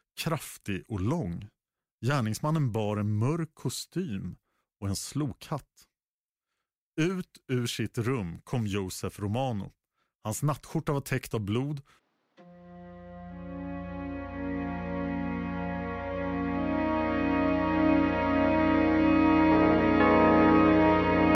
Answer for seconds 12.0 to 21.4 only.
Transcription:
12.42 synth drone A#1 F2, cello section F3
13.30 cello section C#4
14.13 cello section A#3
16.54 cello section D#4
19.51 church bells G#2
20.00 church bells G#4

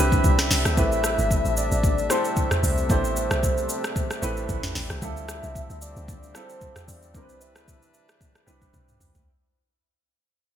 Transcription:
Already playing: log drum bass C2, brass ensemble D3 G3 C4 D4 E5, grand piano C4 D4
0.00 grand piano E4 G4 B4
0.12 kick, shaker
0.24 log drum bass C2, kick, shaker
0.39 cross-stick, snare, shaker
0.51 log drum bass C2, snare, open hi-hat, shaker
0.65 log drum bass D2, cross-stick, shaker
0.77 log drum bass A1, brass ensemble C3 A3, grand piano A3 C4 E4 G4 B4, soft synth lead E5, kick, shaker
0.92 shaker
1.04 cross-stick, shaker
1.19 log drum bass G1, shaker
1.31 kick, shaker
1.45 log drum bass A1, shaker
1.57 soft synth lead D5, shaker
1.72 log drum bass A1, shaker
1.84 kick, shaker
1.98 shaker
2.09 grand piano A3 C4 E4 G4 A4, soft synth lead C5, cross-stick, shaker
2.25 shaker
2.37 kick, shaker
2.51 cross-stick, mid tom, shaker
2.63 log drum bass C2, soft synth lead C5, open hi-hat, shaker
2.78 shaker
2.89 log drum bass A1, grand piano A3 B3 E4 G4 C5, soft synth lead D5, kick, shaker
2.96 grand piano C4
3.04 shaker
3.16 soft synth lead C5, shaker
3.31 log drum bass C2, cross-stick, shaker
3.43 kick, shaker
3.58 shaker
3.69 shaker
3.84 cross-stick, shaker
3.96 kick, shaker
4.11 cross-stick, shaker
4.22 log drum bass A1, grand piano A3 C4 E4 G4 B4, shaker
4.37 shaker
4.49 log drum bass A1, kick, shaker
4.63 snare, mid tom, shaker
4.75 log drum bass A1, snare, open hi-hat, shaker
4.90 log drum bass C2, cross-stick, shaker
5.01 log drum bass D2, brass ensemble D3 F3 G3 C4, grand piano G3 C4 E4 F4 A4, soft synth lead E5, kick, shaker
5.17 shaker
5.29 cross-stick, shaker
5.43 log drum bass C2, shaker
5.55 kick, shaker
5.70 log drum bass D2, shaker
5.82 soft synth lead D5, shaker
5.96 log drum bass D2, shaker
6.08 kick, shaker
6.23 shaker
6.34 grand piano G3 C4 E4 F4 A4, soft synth lead C5, cross-stick, shaker
6.49 shaker
6.61 kick, shaker
6.76 cross-stick, mid tom, shaker
6.88 log drum bass E2, soft synth lead D5, open hi-hat, shaker
7.02 shaker
7.14 log drum bass C2, brass ensemble C3 E3 D4 B4, grand piano G3 C4 D4 E4 A#4, soft synth lead C5, kick, shaker
7.22 grand piano B4
7.29 shaker
7.41 soft synth lead E5, shaker
7.56 log drum bass D2, cross-stick, shaker
7.68 kick, shaker
7.82 shaker
7.94 shaker
8.09 cross-stick, shaker
8.21 kick, shaker
8.35 cross-stick, shaker
8.46 log drum bass C2, grand piano G3 C4 D4 E4 B4, shaker
8.62 kick, shaker
8.74 log drum bass C2, kick, high tom, shaker
8.88 mid tom, shaker
9.00 log drum bass C2, mid tom, open hi-hat, shaker
9.15 log drum bass D2, floor tom, shaker

